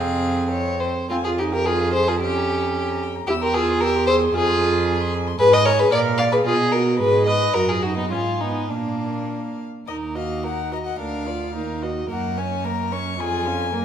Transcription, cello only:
Already playing: F2
1.10 F2
3.29 E2
4.34 F2
5.39 G#2
5.92 A#2
6.45 B2
6.99 G#2
7.55 F#2
8.12 G#2
8.70 A#2
9.88 D#2
10.99 D2
11.54 D#2
12.10 F#2
13.18 F2
13.73 F#2

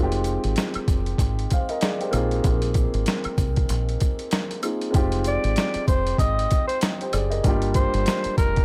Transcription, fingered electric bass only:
Already playing: F1
0.44 G#1
0.76 muted fingered electric bass stroke
0.88 F1
1.19 G#1
2.14 A#1
2.45 A#1
2.94 G#1
3.26 muted fingered electric bass stroke
3.38 C2
3.70 A#1
4.95 F1
5.44 G#1
5.76 muted fingered electric bass stroke
5.88 F1
6.19 G#1
7.14 F#1
7.45 G1
7.94 G1
8.26 muted fingered electric bass stroke
8.38 F1

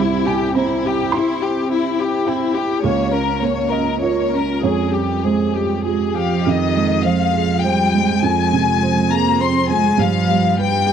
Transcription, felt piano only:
Already playing: C2 G3 E5
0.27 G#5
0.55 C4 C5 A#5
1.12 C6
2.27 G5
2.84 C#2 F5
3.42 A#3
3.72 D#5
4.02 F4 A#4 C#5
4.63 F2 C#5
5.24 G#3 C5
5.85 F4 G4
6.46 F2
6.76 G#3
7.05 C5
7.33 G#4
7.64 C5
7.94 G#3
8.22 F2
8.53 C3
8.83 C5
9.11 G#4
9.41 C5
9.70 G#3
9.98 G2
10.29 G3
10.59 B4
10.87 G4

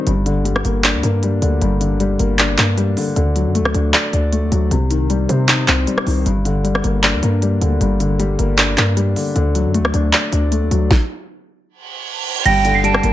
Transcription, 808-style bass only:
0.07 G1
0.65 G1
0.94 D2
1.03 G2
1.42 D2
1.62 G1
2.19 G1
2.58 G2
3.16 D2
3.46 F#2
3.60 D2
3.74 D2
4.13 D2
4.43 D#2
4.52 D2
4.71 C2
5.29 C3
5.68 C2
6.07 C2
6.26 G1
6.84 G1
7.14 D2
7.23 G2
7.62 D2
7.81 G1
8.39 G1
8.78 G2
9.36 D2
9.65 F#2
9.80 D2
9.94 D2
10.33 D2
10.62 D#2
10.71 D2
12.45 G1
13.03 G1

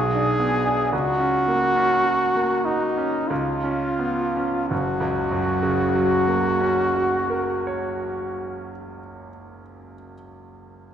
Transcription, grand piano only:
Already playing: B1
0.15 D4
0.40 B3
0.66 D4
0.93 C#2
1.20 C#4
1.48 A#3
1.76 C#4
2.05 F#4
2.36 A#3
2.66 F#4
2.97 C#4
3.30 C#2
3.64 C#4
3.99 B3
4.36 C#4
4.71 F#1
5.00 C#2
5.31 F#2
5.63 C#3
5.95 F#3
6.27 A#3
6.60 C#4
6.95 F#4
7.30 A#4
7.67 C#5

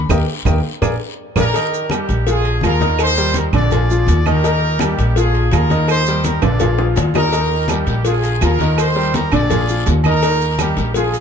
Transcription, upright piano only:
Already playing: B5
0.10 G4 A#4 D#5
0.47 G4 A#4 D#5
0.82 G#4 A#4 D5
1.36 G#4 A#4 D5
1.55 D#3 D#4 D#5
1.90 G3 G4 A#4
2.27 F3 F4 G#4
2.63 F3 F4 G#4
2.81 D#3 D#4 D#5
3.17 G3 G4 A#4
3.54 D3 D4 D5
3.72 F3 F4 G#4
3.91 F3 F4 G#4
4.26 D#3 D#4 D#5
4.44 D#3 D#4 D#5
4.80 G3 G4 A#4
5.17 F3 F4 G#4
5.52 F3 F4 G#4
5.71 D#3 D#4 D#5
6.08 G3 G4 A#4
6.43 D3 D4 D5
6.60 F3 F4 G#4
6.79 F3 F4 G#4
7.15 D#3 D#4 D#5
7.33 D#3 D#4 D#5
7.70 G3 G4 A#4
8.05 F3 F4 G#4
8.43 F3 F4 G#4
8.61 D#3 D#4 D#5
8.96 G3 G4 A#4
9.32 D3 D4 D5
9.51 F3 F4 G#4
9.70 F3 F4 G#4
10.06 D#3 D#4 D#5
10.24 D#3 D#4 D#5
10.60 G3 G4 A#4
10.96 F3 F4 G#4

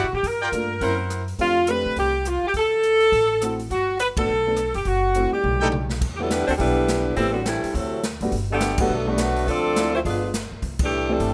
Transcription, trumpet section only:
0.41 F4 A#4 D5 G5
0.81 E4 A#4 C5 F#5
5.60 D#4 A4 B4 G5

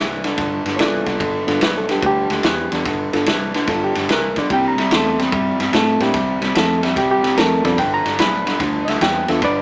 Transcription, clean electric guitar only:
Already playing: G2 E3
0.24 G2 D3
0.37 G2 D3
0.65 G2 D3
0.79 G2 E3
1.07 G2 D3
1.20 G2 D3
1.48 G2 D3
1.61 G2 E3
1.89 G2 D3
2.02 G2 D3
2.31 G2 D3
2.44 G2 E3
2.72 G2 D3
2.85 G2 D3
3.13 G2 D3
3.27 G2 E3
3.55 G2 D3
3.69 G2 D3
3.96 G2 D3
4.10 G2 E3
4.37 G2 D3
4.51 C3 G3
4.78 C3 G3
4.92 C3 A3
5.19 C3 G3
5.33 C3 G3
5.60 C3 G3
5.73 C3 A3
6.01 C3 G3
6.14 C3 G3
6.42 C3 G3
6.55 C3 A3
6.83 C3 G3
6.96 C3 G3
7.23 C3 G3
7.37 C3 A3
7.64 C3 G3
7.78 G2 D3
8.05 G2 D3
8.19 G2 E3
8.46 G2 D3
8.60 G2 D3
8.88 G2 D3
9.01 G2 E3
9.28 G2 D3
9.42 G2 D3

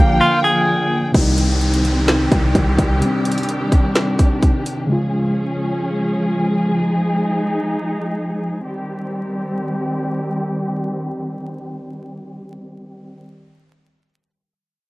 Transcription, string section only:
Already playing: D3 F3 A#3 G5
1.14 D#3 G3 C4 G4
3.02 D4
4.89 F3 G#3 C#4 G#4
6.77 D#4
8.64 D#3 G3 C4 G4

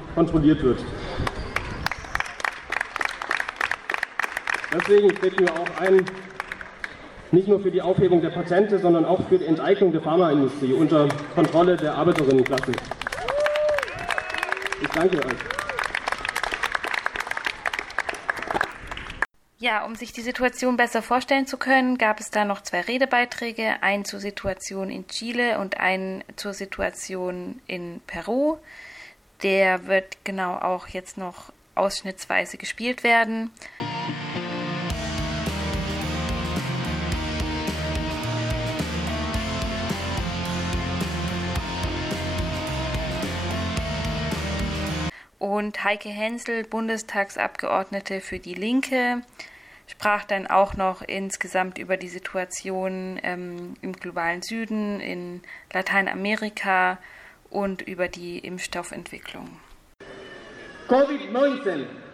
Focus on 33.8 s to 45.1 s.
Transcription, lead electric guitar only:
Already playing: A#4
34.35 F3 F4
34.92 A3 A4
35.48 G3 G4
36.03 F3 F4
37.14 D#4 D#5
37.42 D#4 D#5
38.80 F3 F4
39.09 A3 A4
39.91 G3 G4
40.19 F3 F4
41.58 D#4 D#5
41.86 D#4 D#5
43.24 F3 F4
43.51 A3 A4
44.35 G3 G4
44.91 F3 F4

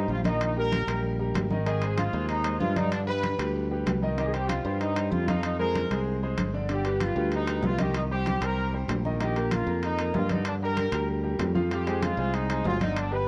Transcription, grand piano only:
Already playing: G3 G4 C5
0.25 D#3 D#4 D#5
0.57 G3 G4 A#4
0.87 G3 G4 A#4
1.19 G3 G4 A#4
1.51 D#3 D#4 D#5
1.66 D#3 D#4 D#5
1.83 G#3 G#4 C5
2.13 G#3 G#4 C5
2.45 G#3 G#4 C5
2.76 D3 D4 D5
3.07 G3 G4 B4
3.39 G3 G4 B4
3.71 G3 G4 B4
4.02 D#3 D#4 D#5
4.17 D#3 D#4 D#5
4.34 G3 G4 C5
4.65 G3 G4 C5
4.96 G3 G4 C5
5.28 F3 F4 F5
5.59 G#3 G#4 C5
5.90 G#3 G#4 C5
6.22 G#3 G#4 C5
6.53 D3 D4 D5
6.69 D3 D4 D5
6.85 G3 G4 B4
7.15 G3 G4 B4
7.48 G3 G4 B4
7.78 D#3 D#4 D#5
8.11 G3 G4 C5
8.42 G3 G4 C5
8.73 G3 G4 C5
9.05 D#3 D#4 D#5
9.21 D#3 D#4 D#5
9.37 A#3 A#4
9.68 A#3 A#4
9.99 A#3 A#4
10.30 D3 D4 D5
10.62 G3 G4 A#4
10.93 G3 G4 A#4
11.23 G3 G4 A#4
11.54 F3 F4 F5
11.70 F3 F4 F5
11.86 G#3 G#4 C5
12.18 G#3 G#4 C5
12.49 G#3 G#4 C5
12.80 D3 D4 D5
13.12 G3 G4 B4

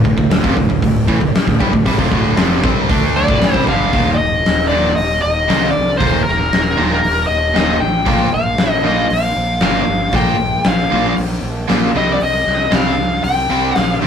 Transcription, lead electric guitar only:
3.16 D5
3.69 F5
4.14 D5 D#5
4.68 D5
4.96 D#5
5.22 D#5
5.71 D5
5.97 C5
6.24 A#4
7.27 D#5
7.80 G5
8.34 F5
8.86 D#5
9.13 F5
9.63 F5
10.16 G5
10.68 F5
11.97 D#5
12.13 D5
12.23 D#5
12.75 F5
13.24 G5
13.78 F5

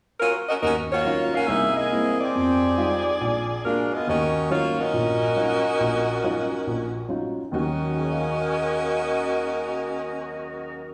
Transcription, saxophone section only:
0.20 F#3 C#4 F4 A#4
0.49 C#4 F#4 A#4 D#5
0.63 C#4 F#4 A#4 D#5
0.92 A#3 F4 F#4 C#5
1.35 C#4 F#4 A#4 F5
1.47 A#3 D#4 G#4 E5
1.76 A#3 E4 G#4 D#5
2.21 C4 G4 G#4 D5
3.65 G#3 D4 F4 A#4
3.94 B3 F4 G#4 D#5
4.09 C#4 F#4 A#4 D#5
4.51 A#3 F4 F#4 C#5
4.80 C#4 F#4 A#4 D#5
7.54 C#4 F#4 A#4 D#5

